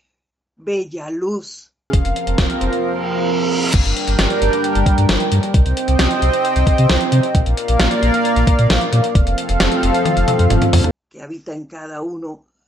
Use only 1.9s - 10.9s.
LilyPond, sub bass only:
\new Staff \with { instrumentName = "Sub bass" } { \clef bass \time 4/4 \key g \minor \tempo 4 = 133 f,,16 f,,16 r16 f,,16 f,,16 r16 f,,16 r2 r16 | g,,16 g,,16 r16 g,,16 g,,16 r16 g,,16 r8 g,,16 r16 g,16 g,,16 r16 g,16 r16 | c,16 c,16 r16 c,16 c,16 r16 c,16 r8 c,16 r16 c16 c,16 r16 c16 r16 | bes,,16 bes,,16 r16 bes,,16 bes,,16 r16 bes,,16 r8 bes,,16 r16 bes,16 bes,,16 r16 bes,16 r16 |
f,,16 f,,16 r16 f,,16 f,,16 r16 f,,16 r8 f,,16 r16 f,16 f,,16 r16 f,16 r16 | }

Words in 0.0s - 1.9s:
bella luz